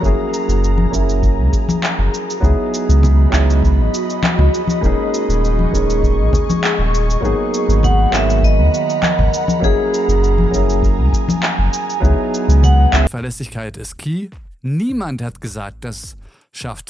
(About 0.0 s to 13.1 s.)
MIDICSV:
0, 0, Header, 1, 6, 480
1, 0, Start_track
1, 0, Tempo, 600000
1, 26, Time_signature, 4, 2, 24, 8
1, 10456, End_track
2, 0, Start_track
2, 0, Title_t, "Ambient pad"
2, 0, Program_c, 0, 92
2, 0, Note_on_c, 0, 82, 79
2, 18, Note_on_c, 0, 68, 70
2, 1913, Note_off_c, 0, 82, 0
2, 1923, Note_off_c, 0, 68, 0
2, 1940, Note_on_c, 0, 83, 77
2, 1941, Note_on_c, 0, 75, 64
2, 1942, Note_on_c, 0, 66, 74
2, 3844, Note_off_c, 0, 83, 0
2, 3845, Note_off_c, 0, 66, 0
2, 3869, Note_on_c, 0, 85, 81
2, 3872, Note_on_c, 0, 68, 71
2, 5752, Note_off_c, 0, 75, 0
2, 5768, Note_off_c, 0, 85, 0
2, 5770, Note_off_c, 0, 68, 0
2, 5784, Note_on_c, 0, 83, 82
2, 5788, Note_on_c, 0, 78, 67
2, 5788, Note_on_c, 0, 82, 72
2, 7686, Note_off_c, 0, 83, 0
2, 7688, Note_off_c, 0, 78, 0
2, 7714, Note_on_c, 0, 80, 66
2, 9595, Note_off_c, 0, 82, 0
2, 9611, Note_off_c, 0, 80, 0
2, 9624, Note_on_c, 0, 71, 73
2, 9625, Note_on_c, 0, 87, 69
2, 9626, Note_on_c, 0, 78, 71
2, 10456, Note_off_c, 0, 71, 0
2, 10456, Note_off_c, 0, 78, 0
2, 10456, Note_off_c, 0, 87, 0
2, 10456, End_track
3, 0, Start_track
3, 0, Title_t, "Vibraphone"
3, 0, Program_c, 1, 11
3, 6274, Note_on_c, 1, 78, 98
3, 6494, Note_off_c, 1, 78, 0
3, 6516, Note_on_c, 1, 76, 99
3, 6755, Note_on_c, 1, 75, 101
3, 6758, Note_off_c, 1, 76, 0
3, 7679, Note_off_c, 1, 75, 0
3, 7713, Note_on_c, 1, 68, 81
3, 8638, Note_off_c, 1, 68, 0
3, 10111, Note_on_c, 1, 78, 104
3, 10332, Note_off_c, 1, 78, 0
3, 10344, Note_on_c, 1, 76, 97
3, 10456, Note_off_c, 1, 76, 0
3, 10456, End_track
4, 0, Start_track
4, 0, Title_t, "Grand piano"
4, 0, Program_c, 2, 0
4, 0, Control_c, 2, 64, 127
4, 6, Note_on_c, 2, 54, 79
4, 15, Note_on_c, 2, 58, 75
4, 26, Note_on_c, 2, 61, 71
4, 34, Note_on_c, 2, 64, 73
4, 35, Control_c, 2, 64, 0
4, 43, Note_on_c, 2, 68, 88
4, 199, Control_c, 2, 64, 127
4, 708, Note_off_c, 2, 54, 0
4, 713, Note_off_c, 2, 58, 0
4, 718, Note_off_c, 2, 61, 0
4, 722, Note_off_c, 2, 64, 0
4, 724, Note_on_c, 2, 54, 66
4, 727, Note_off_c, 2, 68, 0
4, 734, Note_on_c, 2, 58, 59
4, 743, Note_on_c, 2, 61, 65
4, 753, Note_on_c, 2, 64, 60
4, 763, Note_on_c, 2, 68, 70
4, 1907, Note_off_c, 2, 54, 0
4, 1913, Note_off_c, 2, 58, 0
4, 1917, Note_off_c, 2, 61, 0
4, 1921, Note_on_c, 2, 54, 83
4, 1922, Note_off_c, 2, 64, 0
4, 1927, Note_off_c, 2, 68, 0
4, 1929, Note_on_c, 2, 59, 78
4, 1938, Note_on_c, 2, 63, 70
4, 1949, Note_on_c, 2, 64, 73
4, 1954, Note_on_c, 2, 68, 90
4, 1958, Control_c, 2, 64, 0
4, 2080, Control_c, 2, 64, 127
4, 2626, Note_off_c, 2, 54, 0
4, 2630, Note_off_c, 2, 59, 0
4, 2635, Note_off_c, 2, 63, 0
4, 2638, Note_on_c, 2, 54, 72
4, 2640, Note_off_c, 2, 64, 0
4, 2642, Note_off_c, 2, 68, 0
4, 2647, Note_on_c, 2, 59, 60
4, 2656, Note_on_c, 2, 63, 63
4, 2665, Note_on_c, 2, 64, 64
4, 2673, Note_on_c, 2, 68, 79
4, 3824, Note_off_c, 2, 54, 0
4, 3829, Note_off_c, 2, 59, 0
4, 3834, Note_off_c, 2, 63, 0
4, 3838, Note_off_c, 2, 64, 0
4, 3842, Note_off_c, 2, 68, 0
4, 3849, Note_on_c, 2, 56, 81
4, 3858, Note_on_c, 2, 58, 76
4, 3869, Note_on_c, 2, 61, 76
4, 3876, Control_c, 2, 64, 0
4, 3876, Note_on_c, 2, 63, 80
4, 3886, Note_on_c, 2, 68, 91
4, 4005, Control_c, 2, 64, 127
4, 4550, Note_off_c, 2, 56, 0
4, 4554, Note_off_c, 2, 58, 0
4, 4560, Note_off_c, 2, 61, 0
4, 4564, Note_off_c, 2, 63, 0
4, 4568, Note_off_c, 2, 68, 0
4, 4571, Note_on_c, 2, 56, 69
4, 4580, Note_on_c, 2, 58, 58
4, 4589, Note_on_c, 2, 61, 62
4, 4598, Note_on_c, 2, 63, 60
4, 4608, Note_on_c, 2, 68, 72
4, 5751, Note_off_c, 2, 56, 0
4, 5755, Note_off_c, 2, 58, 0
4, 5760, Note_off_c, 2, 61, 0
4, 5763, Note_on_c, 2, 54, 80
4, 5764, Note_off_c, 2, 63, 0
4, 5769, Note_off_c, 2, 68, 0
4, 5773, Note_on_c, 2, 58, 76
4, 5782, Note_on_c, 2, 59, 71
4, 5791, Note_on_c, 2, 63, 77
4, 5795, Control_c, 2, 64, 0
4, 5801, Note_on_c, 2, 68, 92
4, 5919, Control_c, 2, 64, 127
4, 6467, Note_off_c, 2, 54, 0
4, 6472, Note_off_c, 2, 58, 0
4, 6477, Note_off_c, 2, 59, 0
4, 6481, Note_off_c, 2, 63, 0
4, 6484, Note_on_c, 2, 54, 71
4, 6486, Note_off_c, 2, 68, 0
4, 6494, Note_on_c, 2, 58, 59
4, 6500, Note_on_c, 2, 59, 62
4, 6511, Note_on_c, 2, 51, 65
4, 6521, Note_on_c, 2, 68, 72
4, 7667, Note_off_c, 2, 54, 0
4, 7673, Note_off_c, 2, 58, 0
4, 7675, Note_off_c, 2, 59, 0
4, 7680, Note_on_c, 2, 54, 83
4, 7681, Note_off_c, 2, 51, 0
4, 7686, Note_off_c, 2, 68, 0
4, 7689, Note_on_c, 2, 58, 81
4, 7700, Note_on_c, 2, 61, 79
4, 7707, Note_on_c, 2, 64, 75
4, 7715, Control_c, 2, 64, 0
4, 7717, Note_on_c, 2, 68, 94
4, 7868, Control_c, 2, 64, 127
4, 8385, Note_off_c, 2, 54, 0
4, 8390, Note_off_c, 2, 58, 0
4, 8395, Note_off_c, 2, 61, 0
4, 8399, Note_off_c, 2, 64, 0
4, 8404, Note_off_c, 2, 68, 0
4, 8406, Note_on_c, 2, 54, 69
4, 8414, Note_on_c, 2, 58, 62
4, 8424, Note_on_c, 2, 61, 62
4, 8434, Note_on_c, 2, 64, 64
4, 8444, Note_on_c, 2, 68, 77
4, 9588, Note_off_c, 2, 54, 0
4, 9593, Note_off_c, 2, 58, 0
4, 9598, Note_off_c, 2, 61, 0
4, 9602, Note_off_c, 2, 64, 0
4, 9602, Note_on_c, 2, 54, 86
4, 9607, Note_off_c, 2, 68, 0
4, 9612, Note_on_c, 2, 59, 82
4, 9620, Note_on_c, 2, 63, 75
4, 9628, Note_on_c, 2, 64, 80
4, 9638, Control_c, 2, 64, 0
4, 9639, Note_on_c, 2, 68, 88
4, 9758, Control_c, 2, 64, 127
4, 10307, Note_off_c, 2, 54, 0
4, 10312, Note_off_c, 2, 59, 0
4, 10316, Note_off_c, 2, 63, 0
4, 10319, Note_off_c, 2, 64, 0
4, 10325, Note_off_c, 2, 68, 0
4, 10331, Note_on_c, 2, 54, 71
4, 10340, Note_on_c, 2, 59, 68
4, 10348, Note_on_c, 2, 61, 65
4, 10356, Note_on_c, 2, 64, 61
4, 10365, Note_on_c, 2, 68, 76
4, 10456, Note_off_c, 2, 54, 0
4, 10456, Note_off_c, 2, 59, 0
4, 10456, Note_off_c, 2, 61, 0
4, 10456, Note_off_c, 2, 64, 0
4, 10456, Note_off_c, 2, 68, 0
4, 10456, End_track
5, 0, Start_track
5, 0, Title_t, "Sub bass"
5, 0, Program_c, 3, 38
5, 26, Note_on_c, 3, 30, 98
5, 115, Note_off_c, 3, 30, 0
5, 388, Note_on_c, 3, 30, 98
5, 692, Note_off_c, 3, 30, 0
5, 744, Note_on_c, 3, 30, 81
5, 1111, Note_on_c, 3, 37, 91
5, 1123, Note_off_c, 3, 30, 0
5, 1194, Note_off_c, 3, 37, 0
5, 1589, Note_on_c, 3, 30, 90
5, 1672, Note_off_c, 3, 30, 0
5, 1942, Note_on_c, 3, 37, 96
5, 2033, Note_off_c, 3, 37, 0
5, 2311, Note_on_c, 3, 37, 104
5, 2614, Note_off_c, 3, 37, 0
5, 2662, Note_on_c, 3, 37, 81
5, 3027, Note_on_c, 3, 32, 93
5, 3039, Note_off_c, 3, 37, 0
5, 3111, Note_off_c, 3, 32, 0
5, 3506, Note_on_c, 3, 37, 90
5, 3591, Note_off_c, 3, 37, 0
5, 3864, Note_on_c, 3, 27, 94
5, 3954, Note_off_c, 3, 27, 0
5, 4230, Note_on_c, 3, 27, 102
5, 4533, Note_off_c, 3, 27, 0
5, 4585, Note_on_c, 3, 27, 80
5, 4952, Note_on_c, 3, 34, 93
5, 4964, Note_off_c, 3, 27, 0
5, 5034, Note_off_c, 3, 34, 0
5, 5429, Note_on_c, 3, 27, 88
5, 5733, Note_off_c, 3, 27, 0
5, 5784, Note_on_c, 3, 32, 93
5, 5874, Note_off_c, 3, 32, 0
5, 6147, Note_on_c, 3, 32, 103
5, 6452, Note_off_c, 3, 32, 0
5, 6503, Note_on_c, 3, 32, 85
5, 6867, Note_on_c, 3, 39, 98
5, 6879, Note_off_c, 3, 32, 0
5, 6952, Note_off_c, 3, 39, 0
5, 7350, Note_on_c, 3, 32, 100
5, 7433, Note_off_c, 3, 32, 0
5, 7701, Note_on_c, 3, 30, 89
5, 7793, Note_off_c, 3, 30, 0
5, 8067, Note_on_c, 3, 30, 105
5, 8371, Note_off_c, 3, 30, 0
5, 8421, Note_on_c, 3, 30, 78
5, 8787, Note_on_c, 3, 37, 93
5, 8799, Note_off_c, 3, 30, 0
5, 8871, Note_off_c, 3, 37, 0
5, 9268, Note_on_c, 3, 30, 92
5, 9352, Note_off_c, 3, 30, 0
5, 9622, Note_on_c, 3, 37, 95
5, 9713, Note_off_c, 3, 37, 0
5, 9986, Note_on_c, 3, 37, 110
5, 10291, Note_off_c, 3, 37, 0
5, 10343, Note_on_c, 3, 37, 78
5, 10456, Note_off_c, 3, 37, 0
5, 10456, End_track
6, 0, Start_track
6, 0, Title_t, "Drums"
6, 26, Note_on_c, 9, 36, 108
6, 34, Note_on_c, 9, 69, 33
6, 106, Note_off_c, 9, 36, 0
6, 114, Note_off_c, 9, 69, 0
6, 270, Note_on_c, 9, 69, 79
6, 350, Note_off_c, 9, 69, 0
6, 395, Note_on_c, 9, 69, 42
6, 475, Note_off_c, 9, 69, 0
6, 512, Note_on_c, 9, 69, 30
6, 592, Note_off_c, 9, 69, 0
6, 622, Note_on_c, 9, 63, 65
6, 702, Note_off_c, 9, 63, 0
6, 744, Note_on_c, 9, 36, 63
6, 750, Note_on_c, 9, 69, 77
6, 824, Note_off_c, 9, 36, 0
6, 830, Note_off_c, 9, 69, 0
6, 875, Note_on_c, 9, 69, 41
6, 955, Note_off_c, 9, 69, 0
6, 984, Note_on_c, 9, 36, 121
6, 987, Note_on_c, 9, 69, 30
6, 1064, Note_off_c, 9, 36, 0
6, 1067, Note_off_c, 9, 69, 0
6, 1224, Note_on_c, 9, 36, 103
6, 1227, Note_on_c, 9, 69, 71
6, 1304, Note_off_c, 9, 36, 0
6, 1307, Note_off_c, 9, 69, 0
6, 1349, Note_on_c, 9, 63, 85
6, 1357, Note_on_c, 9, 69, 45
6, 1429, Note_off_c, 9, 63, 0
6, 1437, Note_off_c, 9, 69, 0
6, 1469, Note_on_c, 9, 39, 73
6, 1475, Note_on_c, 9, 69, 33
6, 1549, Note_off_c, 9, 39, 0
6, 1555, Note_off_c, 9, 69, 0
6, 1714, Note_on_c, 9, 69, 73
6, 1794, Note_off_c, 9, 69, 0
6, 1842, Note_on_c, 9, 69, 44
6, 1922, Note_off_c, 9, 69, 0
6, 1942, Note_on_c, 9, 36, 112
6, 1953, Note_on_c, 9, 69, 32
6, 2022, Note_off_c, 9, 36, 0
6, 2033, Note_off_c, 9, 69, 0
6, 2193, Note_on_c, 9, 69, 79
6, 2273, Note_off_c, 9, 69, 0
6, 2318, Note_on_c, 9, 69, 39
6, 2398, Note_off_c, 9, 69, 0
6, 2425, Note_on_c, 9, 64, 78
6, 2435, Note_on_c, 9, 69, 34
6, 2505, Note_off_c, 9, 64, 0
6, 2515, Note_off_c, 9, 69, 0
6, 2662, Note_on_c, 9, 36, 63
6, 2666, Note_on_c, 9, 39, 77
6, 2673, Note_on_c, 9, 69, 75
6, 2742, Note_off_c, 9, 36, 0
6, 2746, Note_off_c, 9, 39, 0
6, 2753, Note_off_c, 9, 69, 0
6, 2802, Note_on_c, 9, 69, 44
6, 2882, Note_off_c, 9, 69, 0
6, 2902, Note_on_c, 9, 36, 115
6, 2917, Note_on_c, 9, 69, 32
6, 2982, Note_off_c, 9, 36, 0
6, 2997, Note_off_c, 9, 69, 0
6, 3154, Note_on_c, 9, 69, 78
6, 3234, Note_off_c, 9, 69, 0
6, 3280, Note_on_c, 9, 69, 47
6, 3360, Note_off_c, 9, 69, 0
6, 3382, Note_on_c, 9, 63, 92
6, 3391, Note_on_c, 9, 39, 74
6, 3397, Note_on_c, 9, 69, 33
6, 3462, Note_off_c, 9, 63, 0
6, 3471, Note_off_c, 9, 39, 0
6, 3477, Note_off_c, 9, 69, 0
6, 3511, Note_on_c, 9, 64, 75
6, 3591, Note_off_c, 9, 64, 0
6, 3636, Note_on_c, 9, 69, 75
6, 3716, Note_off_c, 9, 69, 0
6, 3740, Note_on_c, 9, 63, 82
6, 3758, Note_on_c, 9, 69, 44
6, 3820, Note_off_c, 9, 63, 0
6, 3838, Note_off_c, 9, 69, 0
6, 3864, Note_on_c, 9, 36, 117
6, 3871, Note_on_c, 9, 69, 34
6, 3944, Note_off_c, 9, 36, 0
6, 3951, Note_off_c, 9, 69, 0
6, 4114, Note_on_c, 9, 69, 78
6, 4194, Note_off_c, 9, 69, 0
6, 4240, Note_on_c, 9, 69, 41
6, 4320, Note_off_c, 9, 69, 0
6, 4357, Note_on_c, 9, 69, 29
6, 4437, Note_off_c, 9, 69, 0
6, 4472, Note_on_c, 9, 63, 59
6, 4552, Note_off_c, 9, 63, 0
6, 4584, Note_on_c, 9, 36, 63
6, 4597, Note_on_c, 9, 69, 77
6, 4664, Note_off_c, 9, 36, 0
6, 4677, Note_off_c, 9, 69, 0
6, 4720, Note_on_c, 9, 69, 42
6, 4800, Note_off_c, 9, 69, 0
6, 4825, Note_on_c, 9, 36, 116
6, 4834, Note_on_c, 9, 69, 30
6, 4905, Note_off_c, 9, 36, 0
6, 4914, Note_off_c, 9, 69, 0
6, 5063, Note_on_c, 9, 64, 80
6, 5064, Note_on_c, 9, 36, 94
6, 5077, Note_on_c, 9, 69, 70
6, 5143, Note_off_c, 9, 64, 0
6, 5144, Note_off_c, 9, 36, 0
6, 5157, Note_off_c, 9, 69, 0
6, 5198, Note_on_c, 9, 63, 88
6, 5198, Note_on_c, 9, 69, 44
6, 5278, Note_off_c, 9, 63, 0
6, 5278, Note_off_c, 9, 69, 0
6, 5312, Note_on_c, 9, 39, 72
6, 5318, Note_on_c, 9, 69, 33
6, 5392, Note_off_c, 9, 39, 0
6, 5398, Note_off_c, 9, 69, 0
6, 5557, Note_on_c, 9, 69, 73
6, 5637, Note_off_c, 9, 69, 0
6, 5682, Note_on_c, 9, 69, 46
6, 5762, Note_off_c, 9, 69, 0
6, 5783, Note_on_c, 9, 36, 112
6, 5798, Note_on_c, 9, 69, 30
6, 5863, Note_off_c, 9, 36, 0
6, 5878, Note_off_c, 9, 69, 0
6, 6033, Note_on_c, 9, 69, 80
6, 6113, Note_off_c, 9, 69, 0
6, 6158, Note_on_c, 9, 69, 41
6, 6238, Note_off_c, 9, 69, 0
6, 6265, Note_on_c, 9, 64, 70
6, 6276, Note_on_c, 9, 69, 29
6, 6345, Note_off_c, 9, 64, 0
6, 6356, Note_off_c, 9, 69, 0
6, 6503, Note_on_c, 9, 36, 59
6, 6508, Note_on_c, 9, 39, 73
6, 6514, Note_on_c, 9, 69, 74
6, 6583, Note_off_c, 9, 36, 0
6, 6588, Note_off_c, 9, 39, 0
6, 6594, Note_off_c, 9, 69, 0
6, 6639, Note_on_c, 9, 69, 41
6, 6719, Note_off_c, 9, 69, 0
6, 6743, Note_on_c, 9, 36, 114
6, 6756, Note_on_c, 9, 69, 31
6, 6823, Note_off_c, 9, 36, 0
6, 6836, Note_off_c, 9, 69, 0
6, 6994, Note_on_c, 9, 69, 71
6, 7074, Note_off_c, 9, 69, 0
6, 7118, Note_on_c, 9, 69, 42
6, 7198, Note_off_c, 9, 69, 0
6, 7222, Note_on_c, 9, 63, 81
6, 7225, Note_on_c, 9, 39, 71
6, 7231, Note_on_c, 9, 69, 30
6, 7302, Note_off_c, 9, 63, 0
6, 7305, Note_off_c, 9, 39, 0
6, 7311, Note_off_c, 9, 69, 0
6, 7351, Note_on_c, 9, 64, 64
6, 7431, Note_off_c, 9, 64, 0
6, 7470, Note_on_c, 9, 69, 71
6, 7550, Note_off_c, 9, 69, 0
6, 7585, Note_on_c, 9, 63, 85
6, 7596, Note_on_c, 9, 69, 44
6, 7665, Note_off_c, 9, 63, 0
6, 7676, Note_off_c, 9, 69, 0
6, 7701, Note_on_c, 9, 36, 108
6, 7709, Note_on_c, 9, 69, 32
6, 7781, Note_off_c, 9, 36, 0
6, 7789, Note_off_c, 9, 69, 0
6, 7953, Note_on_c, 9, 69, 74
6, 8033, Note_off_c, 9, 69, 0
6, 8075, Note_on_c, 9, 69, 40
6, 8155, Note_off_c, 9, 69, 0
6, 8191, Note_on_c, 9, 69, 30
6, 8271, Note_off_c, 9, 69, 0
6, 8306, Note_on_c, 9, 63, 65
6, 8386, Note_off_c, 9, 63, 0
6, 8421, Note_on_c, 9, 36, 59
6, 8432, Note_on_c, 9, 69, 71
6, 8501, Note_off_c, 9, 36, 0
6, 8512, Note_off_c, 9, 69, 0
6, 8557, Note_on_c, 9, 69, 40
6, 8637, Note_off_c, 9, 69, 0
6, 8662, Note_on_c, 9, 36, 100
6, 8673, Note_on_c, 9, 69, 30
6, 8742, Note_off_c, 9, 36, 0
6, 8753, Note_off_c, 9, 69, 0
6, 8902, Note_on_c, 9, 36, 90
6, 8912, Note_on_c, 9, 69, 74
6, 8982, Note_off_c, 9, 36, 0
6, 8992, Note_off_c, 9, 69, 0
6, 9028, Note_on_c, 9, 63, 85
6, 9039, Note_on_c, 9, 69, 43
6, 9108, Note_off_c, 9, 63, 0
6, 9119, Note_off_c, 9, 69, 0
6, 9144, Note_on_c, 9, 39, 74
6, 9150, Note_on_c, 9, 69, 30
6, 9224, Note_off_c, 9, 39, 0
6, 9230, Note_off_c, 9, 69, 0
6, 9388, Note_on_c, 9, 69, 71
6, 9468, Note_off_c, 9, 69, 0
6, 9518, Note_on_c, 9, 69, 42
6, 9598, Note_off_c, 9, 69, 0
6, 9622, Note_on_c, 9, 36, 101
6, 9635, Note_on_c, 9, 69, 31
6, 9702, Note_off_c, 9, 36, 0
6, 9715, Note_off_c, 9, 69, 0
6, 9874, Note_on_c, 9, 69, 76
6, 9954, Note_off_c, 9, 69, 0
6, 9998, Note_on_c, 9, 69, 39
6, 10078, Note_off_c, 9, 69, 0
6, 10106, Note_on_c, 9, 64, 86
6, 10116, Note_on_c, 9, 69, 29
6, 10186, Note_off_c, 9, 64, 0
6, 10196, Note_off_c, 9, 69, 0
6, 10343, Note_on_c, 9, 36, 58
6, 10348, Note_on_c, 9, 39, 76
6, 10354, Note_on_c, 9, 69, 75
6, 10423, Note_off_c, 9, 36, 0
6, 10428, Note_off_c, 9, 39, 0
6, 10434, Note_off_c, 9, 69, 0
6, 10456, End_track
0, 0, End_of_file